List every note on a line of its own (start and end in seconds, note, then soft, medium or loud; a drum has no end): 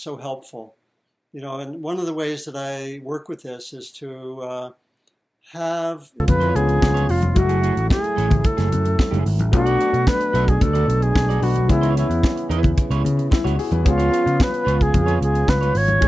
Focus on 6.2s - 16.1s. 6.20 7.32 C#3 medium
6.20 6.52 F3 medium
6.20 6.52 B3 medium
6.20 7.32 B3 medium
6.20 6.53 C#4 soft
6.20 7.34 F4 medium
6.20 6.53 G#4 medium
6.27 6.50 F2 medium
6.27 6.57 B4 loud
6.27 muted clean electric guitar stroke soft
6.27 kick loud
6.27 closed hi-hat medium
6.27 muted conga medium
6.27 low conga medium
6.40 6.53 F4 medium
6.40 6.54 B4 medium
6.40 6.55 C#5 medium
6.40 closed hi-hat soft
6.54 6.78 C#2 medium
6.54 6.61 D3 soft
6.54 7.36 B3 soft
6.54 7.37 C#4 soft
6.54 7.12 G#4 loud
6.54 7.37 B4 soft
6.54 muted clean electric guitar stroke soft
6.54 closed hi-hat medium
6.54 muted conga soft
6.61 7.39 F3 soft
6.67 muted clean electric guitar stroke soft
6.67 closed hi-hat soft
6.81 7.05 C#2 medium
6.81 muted clean electric guitar stroke soft
6.81 kick loud
6.81 snare loud
6.81 high conga medium
6.94 7.07 F4 medium
6.94 7.07 B4 medium
6.94 7.08 C#5 medium
6.94 closed hi-hat soft
7.08 7.32 F1 medium
7.08 7.39 F4 medium
7.08 muted clean electric guitar stroke soft
7.08 open hi-hat medium
7.22 muted clean electric guitar stroke soft
7.22 closed hi-hat soft
7.22 high conga medium
7.35 7.70 F#1 loud
7.35 9.50 A2 medium
7.35 9.48 F#3 medium
7.35 7.43 G#3 soft
7.35 9.51 A3 medium
7.35 9.50 E4 medium
7.35 9.49 E4 medium
7.35 7.90 F#4 medium
7.35 9.50 F#4 medium
7.35 muted clean electric guitar stroke soft
7.35 kick loud
7.35 closed hi-hat medium
7.35 muted conga medium
7.42 9.52 A3 soft
7.49 7.61 A3 medium
7.49 7.62 E4 medium
7.49 7.63 G#4 medium
7.49 closed hi-hat medium
7.62 7.76 A3 medium
7.62 7.76 E4 medium
7.62 7.74 G#4 medium
7.62 closed hi-hat medium
7.76 7.88 A1 medium
7.76 muted clean electric guitar stroke medium
7.76 closed hi-hat soft
7.90 8.48 G#4 medium
7.90 muted clean electric guitar stroke soft
7.90 kick loud
7.90 snare loud
7.90 high conga medium
8.03 muted clean electric guitar stroke soft
8.03 closed hi-hat soft
8.16 8.40 A1 medium
8.16 8.34 A3 medium
8.16 8.30 E4 loud
8.16 8.29 A4 medium
8.16 closed hi-hat medium
8.30 muted clean electric guitar stroke soft
8.30 kick medium
8.30 closed hi-hat soft
8.30 low conga medium
8.44 9.27 A4 medium
8.44 muted clean electric guitar stroke soft
8.44 kick loud
8.44 closed hi-hat medium
8.44 muted conga medium
8.57 8.70 F#1 medium
8.57 8.70 A3 medium
8.57 8.70 E4 medium
8.57 8.71 G#4 medium
8.57 snare soft
8.57 closed hi-hat soft
8.71 8.94 F#2 medium
8.71 muted clean electric guitar stroke soft
8.71 closed hi-hat medium
8.71 muted conga soft
8.71 low conga medium
8.85 muted clean electric guitar stroke medium
8.85 closed hi-hat soft
8.98 muted clean electric guitar stroke soft
8.98 kick loud
8.98 snare medium
8.98 high conga medium
9.11 9.24 F#1 medium
9.11 9.24 A3 medium
9.11 9.25 E4 medium
9.11 9.25 G#4 medium
9.11 closed hi-hat soft
9.25 9.40 G#1 medium
9.25 muted clean electric guitar stroke soft
9.25 open hi-hat medium
9.39 9.53 A1 medium
9.39 muted clean electric guitar stroke soft
9.39 closed hi-hat soft
9.39 high conga medium
9.51 9.75 B1 medium
9.51 11.68 B2 medium
9.51 11.38 F#3 medium
9.51 11.68 A3 medium
9.51 11.39 A3 medium
9.51 11.38 B3 medium
9.51 9.60 C#4 soft
9.51 11.68 D4 medium
9.51 10.09 F#4 loud
9.51 muted clean electric guitar stroke soft
9.51 kick loud
9.51 closed hi-hat medium
9.51 muted conga medium
9.60 11.41 D4 medium
9.66 9.78 F#4 medium
9.66 9.79 A4 medium
9.66 9.80 D5 medium
9.66 closed hi-hat soft
9.79 9.93 F#4 medium
9.79 9.93 A4 medium
9.79 9.92 D5 medium
9.79 closed hi-hat medium
9.93 10.05 B2 medium
9.93 muted clean electric guitar stroke soft
9.93 closed hi-hat soft
10.06 10.50 B4 loud
10.06 muted clean electric guitar stroke soft
10.06 kick loud
10.06 snare loud
10.06 high conga medium
10.20 muted clean electric guitar stroke soft
10.20 closed hi-hat soft
10.33 10.56 B1 medium
10.33 10.51 F#4 medium
10.33 10.48 A4 medium
10.33 10.47 E5 loud
10.33 closed hi-hat medium
10.48 10.63 G#4 medium
10.48 muted clean electric guitar stroke soft
10.48 kick medium
10.48 closed hi-hat soft
10.61 10.84 D2 loud
10.61 11.04 A4 medium
10.61 muted clean electric guitar stroke soft
10.61 kick loud
10.61 closed hi-hat medium
10.61 muted conga medium
10.61 low conga medium
10.73 10.86 F#4 medium
10.73 10.87 A4 medium
10.73 10.88 D5 medium
10.73 closed hi-hat soft
10.87 11.10 B1 medium
10.87 muted clean electric guitar stroke soft
10.87 closed hi-hat medium
11.02 11.45 G#4 loud
11.02 muted clean electric guitar stroke soft
11.02 closed hi-hat soft
11.15 11.38 B1 medium
11.15 muted clean electric guitar stroke soft
11.15 kick loud
11.15 snare loud
11.15 high conga medium
11.29 11.41 F#4 medium
11.29 11.42 A4 medium
11.29 11.43 D5 medium
11.29 closed hi-hat soft
11.41 11.70 B1 medium
11.41 11.69 F#3 soft
11.41 11.68 B3 soft
11.41 11.69 D4 soft
11.41 11.72 F#4 medium
11.41 11.70 B4 medium
11.41 muted clean electric guitar stroke soft
11.41 open hi-hat medium
11.56 muted clean electric guitar stroke soft
11.56 closed hi-hat soft
11.56 high conga medium
11.68 12.03 C#2 loud
11.68 15.98 C#3 medium
11.68 13.81 E3 medium
11.68 13.82 B3 medium
11.68 15.98 B3 medium
11.68 13.82 C#4 soft
11.68 13.84 E4 medium
11.68 11.97 E4 medium
11.68 13.29 G#4 medium
11.68 muted clean electric guitar stroke soft
11.68 kick loud
11.68 closed hi-hat medium
11.68 muted conga medium
11.81 11.95 E4 medium
11.81 11.96 B4 medium
11.81 11.97 C#5 medium
11.81 closed hi-hat medium
11.96 12.10 E4 medium
11.96 12.48 E4 medium
11.96 12.10 B4 medium
11.96 12.09 C#5 medium
11.96 closed hi-hat medium
12.10 12.21 E2 medium
12.10 muted clean electric guitar stroke soft
12.10 closed hi-hat soft
12.23 muted clean electric guitar stroke soft
12.23 kick medium
12.23 snare loud
12.23 high conga medium
12.37 muted clean electric guitar stroke soft
12.37 closed hi-hat soft
12.49 12.72 E2 medium
12.49 12.70 E4 medium
12.49 12.63 B4 loud
12.49 12.62 E5 medium
12.49 closed hi-hat medium
12.63 muted clean electric guitar stroke soft
12.63 kick medium
12.63 closed hi-hat soft
12.63 low conga medium
12.77 muted clean electric guitar stroke soft
12.77 kick loud
12.77 closed hi-hat medium
12.77 muted conga medium
12.91 13.02 C#2 loud
12.91 13.03 E4 medium
12.91 13.04 B4 medium
12.91 13.04 C#5 medium
12.91 closed hi-hat soft
13.04 13.27 C#3 medium
13.04 muted clean electric guitar stroke soft
13.04 closed hi-hat medium
13.04 low conga medium
13.17 muted clean electric guitar stroke soft
13.17 closed hi-hat soft
13.30 13.44 E4 medium
13.30 muted clean electric guitar stroke soft
13.30 kick loud
13.30 snare medium
13.30 high conga medium
13.44 13.56 C#2 medium
13.44 13.56 E4 medium
13.44 13.58 F#4 medium
13.44 13.57 B4 medium
13.44 13.58 C#5 medium
13.44 closed hi-hat medium
13.58 13.72 G#4 medium
13.58 muted clean electric guitar stroke soft
13.58 open hi-hat medium
13.71 13.86 E2 medium
13.71 13.98 B4 medium
13.71 muted clean electric guitar stroke soft
13.71 closed hi-hat soft
13.71 high conga medium
13.84 14.08 C#2 loud
13.84 15.97 F3 medium
13.84 15.98 B3 medium
13.84 15.98 C#4 medium
13.84 16.00 F4 medium
13.84 14.44 F4 medium
13.84 15.99 G#4 medium
13.84 muted clean electric guitar stroke soft
13.84 kick loud
13.84 closed hi-hat medium
13.84 muted conga medium
13.98 14.10 F4 medium
13.98 14.11 B4 medium
13.98 14.12 C#5 medium
13.98 closed hi-hat medium
14.11 14.25 F4 medium
14.11 14.25 B4 medium
14.11 14.24 C#5 medium
14.11 closed hi-hat medium
14.25 14.37 C#3 medium
14.25 muted clean electric guitar stroke medium
14.25 closed hi-hat soft
14.39 14.84 B4 medium
14.39 muted clean electric guitar stroke soft
14.39 kick loud
14.39 snare loud
14.39 high conga medium
14.52 muted clean electric guitar stroke soft
14.52 closed hi-hat soft
14.65 14.89 C#2 medium
14.65 14.83 F4 medium
14.65 14.80 B4 medium
14.65 14.78 C#5 medium
14.65 closed hi-hat medium
14.79 15.22 G#4 medium
14.79 muted clean electric guitar stroke soft
14.79 kick medium
14.79 closed hi-hat soft
14.93 15.16 F2 medium
14.93 muted clean electric guitar stroke soft
14.93 kick loud
14.93 closed hi-hat medium
14.93 muted conga medium
14.93 low conga medium
15.06 15.19 F4 medium
15.06 15.20 B4 medium
15.06 15.20 C#5 medium
15.06 closed hi-hat soft
15.20 15.43 C#2 medium
15.20 15.50 G#4 medium
15.20 muted clean electric guitar stroke soft
15.20 closed hi-hat medium
15.34 muted clean electric guitar stroke medium
15.34 closed hi-hat soft
15.48 15.70 C#2 medium
15.48 15.79 B4 loud
15.48 muted clean electric guitar stroke soft
15.48 kick loud
15.48 snare loud
15.48 high conga medium
15.61 15.73 F4 medium
15.61 15.74 B4 medium
15.61 15.75 C#5 medium
15.61 closed hi-hat soft
15.75 15.97 G#1 medium
15.75 16.07 C#5 loud
15.75 muted clean electric guitar stroke soft
15.75 open hi-hat medium
15.88 muted clean electric guitar stroke soft
15.88 closed hi-hat soft
15.88 high conga medium
16.00 16.07 A1 loud
16.00 16.07 C#3 medium
16.00 16.07 E3 medium
16.00 16.07 A3 soft
16.00 16.07 A3 medium
16.00 16.07 C#4 soft
16.00 16.07 G#4 medium
16.00 muted clean electric guitar stroke soft
16.00 kick loud
16.00 closed hi-hat medium
16.00 muted conga medium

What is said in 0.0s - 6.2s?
so helpful. You know, and one of the ways that I work with this is to uh, have